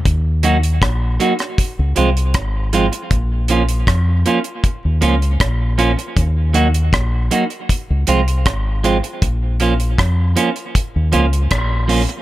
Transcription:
<<
  \new Staff \with { instrumentName = "Clean electric guitar" } { \time 4/4 \key ees \dorian \tempo 4 = 79 r8 <ges bes ees' ges'>8 r8 <ges bes ees' ges'>8 r8 <f aes c' f'>8 r8 <f aes c' f'>8 | r8 <f bes des' f'>8 r8 <f bes des' f'>8 r8 <f bes des' f'>8 r8 <f bes des' f'>8 | r8 <ges bes ees' ges'>8 r8 <ges bes ees' ges'>8 r8 <f aes c' f'>8 r8 <f aes c' f'>8 | r8 <f bes des' f'>8 r8 <f bes des' f'>8 r8 <f bes des' f'>8 r8 <f bes des' f'>8 | }
  \new Staff \with { instrumentName = "Fingered electric bass" } { \clef bass \time 4/4 \key ees \dorian ees,4 bes,,8 r8. des,16 c,8 aes,,8. r16 | bes,,4 f,8 r8. ees,16 des,8 bes,,8. r16 | ees,4 bes,,8 r8. des,16 c,8 aes,,8. r16 | bes,,4 f,8 r8. ees,16 des,8 bes,,8. r16 | }
  \new DrumStaff \with { instrumentName = "Drums" } \drummode { \time 4/4 <hh bd>8 hh16 hh16 <hh bd ss>8 hh16 <hh ss>16 <hh bd>8 hh16 hh16 <hh bd ss>8 hh16 hh16 | <hh bd>8 hh16 hh16 <hh bd ss>8 hh16 hh16 <hh bd>8 hh16 hh16 <hh bd ss>8 hh16 hh16 | <hh bd>8 hh16 hh16 <hh bd ss>8 hh16 hh16 <hh bd>8 hh16 hh16 <hh bd ss>8 hh16 hh16 | <hh bd>8 hh16 hh16 <hh bd ss>8 hh16 hh16 <hh bd>8 hh16 hh16 <hh bd ss>8 hho16 hh16 | }
>>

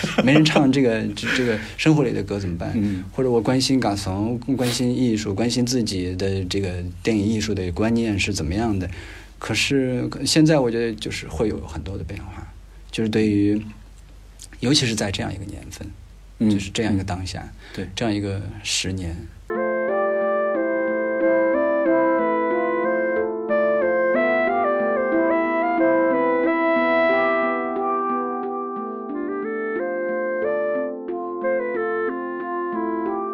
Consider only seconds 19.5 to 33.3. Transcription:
<<
  \new Staff \with { instrumentName = "Clarinet" } { \time 7/8 \key d \dorian \tempo 4 = 91 c''8 d''4 c''4 c''8 d''8 | c''8 b'4 c''8 r8 d''8 c''8 | e''8 f''16 d''8 c''8 e''8 f''16 c''8 b'8 | e''2~ e''8 r4 |
r8 f'16 g'16 a'8 c''4 d''8. r16 | r8 c''16 b'16 a'8 f'4 e'8. r16 | }
  \new Staff \with { instrumentName = "Handpan" } { \time 7/8 \key d \dorian a8 g'8 a8 e'8 a8 e'8 c'8 | e'8 a8 f'8 a8 a'8 a8 f'8 | b8 g'8 a8 e'8 b8 e'8 c'8 | e'8 b8 g'8 b8 g'8 b8 g'8 |
a8 d'8 a8 f'8 a8 a'8 c'8 | f'8 a8 f'8 c'8 f'8 a8 g'8 | }
>>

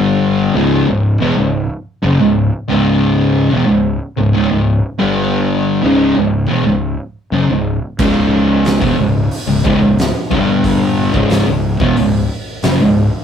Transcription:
<<
  \new Staff \with { instrumentName = "Distorted electric guitar" } { \clef bass \time 4/4 \key cis \minor \tempo 4 = 91 <g, d g>8. <cis, gis, cis>8 <cis, gis,>8 <e, b,>16 <cis, gis,>8 r8 <fis, cis>16 <cis, gis,>8 r16 | <cis, gis, cis>4~ <cis, gis, cis>16 <e, b,>16 <cis, gis,>8 r16 <cis, gis,>16 <cis, gis,>16 <cis, gis,>8 r16 <g, d g>8~ | <g, d g>8. <cis, gis, cis>8 <cis, gis,>8 <e, b,>16 <cis, gis,>8 r8 <fis, cis>16 <cis, gis,>8 r16 | <cis, gis, cis>4~ <cis, gis, cis>16 <e, b,>16 <cis, gis,>8 r16 <cis, gis,>16 <cis, gis,>16 <cis, gis,>8 r16 <g, d g>8~ |
<g, d g>8. <cis, gis, cis>8 <cis, gis,>8 <e, b,>16 <cis, gis,>8 r8 <fis, cis>16 <cis, gis,>8 r16 | }
  \new Staff \with { instrumentName = "Fingered electric bass" } { \clef bass \time 4/4 \key cis \minor g,,8. cis,,8 cis,,8 e,,16 cis,,8 r8 fis,,16 cis,,8 r16 | cis,,4~ cis,,16 e,,16 cis,,8 r16 cis,,16 cis,,16 cis,,8 r16 g,,8~ | g,,8. cis,,8 cis,,8 e,,16 cis,,8 r8 fis,,16 cis,,8 r16 | cis,,4~ cis,,16 e,,16 cis,,8 r16 cis,,16 cis,,16 cis,,8 r16 g,,8~ |
g,,8. cis,,8 cis,,8 e,,16 cis,,8 r8 fis,,16 cis,,8 r16 | }
  \new DrumStaff \with { instrumentName = "Drums" } \drummode { \time 4/4 r4 r4 r4 r4 | r4 r4 r4 r4 | r4 r4 r4 r4 | <cymc bd>4 <hho sn>16 bd8. hho8 bd8 <hho sn>8 bd8 |
<hho bd>8. bd16 <hho sn>8. bd16 hho4 <hho sn>4 | }
>>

